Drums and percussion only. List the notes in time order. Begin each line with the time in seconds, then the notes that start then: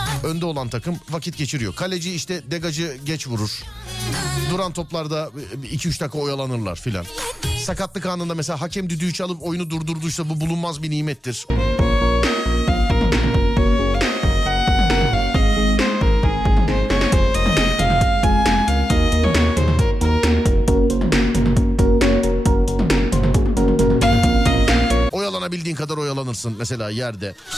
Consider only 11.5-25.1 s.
11.79 kick
12.23 snare
12.68 kick
12.90 kick
13.01 mid tom
13.12 snare
13.23 mid tom
13.34 kick
13.57 kick
14.01 snare
14.23 kick
14.67 kick
14.79 mid tom
14.90 snare
15.01 mid tom
15.34 kick
15.79 snare
16.01 kick
16.23 kick
16.45 kick
16.57 mid tom
16.68 snare
16.90 snare
17.01 snare
17.12 kick, closed hi-hat
17.34 closed hi-hat
17.46 mid tom
17.57 snare, closed hi-hat
17.79 closed hi-hat, mid tom
17.90 mid tom
18.01 kick, closed hi-hat
18.23 kick, closed hi-hat
18.46 snare, closed hi-hat
18.68 closed hi-hat
18.90 kick, closed hi-hat
19.12 closed hi-hat
19.23 mid tom
19.34 snare, closed hi-hat
19.57 closed hi-hat, mid tom
19.68 mid tom
19.79 kick, closed hi-hat
20.01 closed hi-hat
20.23 snare, closed hi-hat
20.45 kick, closed hi-hat
20.68 kick, closed hi-hat
20.90 closed hi-hat
21.01 mid tom
21.12 snare, closed hi-hat
21.34 closed hi-hat, mid tom
21.46 mid tom
21.57 kick, closed hi-hat
21.79 kick, closed hi-hat
22.01 snare, closed hi-hat
22.23 closed hi-hat
22.45 kick, closed hi-hat
22.68 closed hi-hat
22.79 mid tom
22.90 snare, closed hi-hat
23.12 closed hi-hat, mid tom
23.23 mid tom
23.34 kick, closed hi-hat, high tom
23.46 high tom
23.57 closed hi-hat, mid tom
23.68 mid tom
23.79 closed hi-hat, mid tom
23.90 mid tom
24.01 closed hi-hat, floor tom
24.12 floor tom
24.23 kick, closed hi-hat
24.45 kick, closed hi-hat, mid tom
24.68 snare, closed hi-hat
24.90 closed hi-hat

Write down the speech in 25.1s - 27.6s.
Oyalanabildiğin kadar oyalanırsın mesela yerde.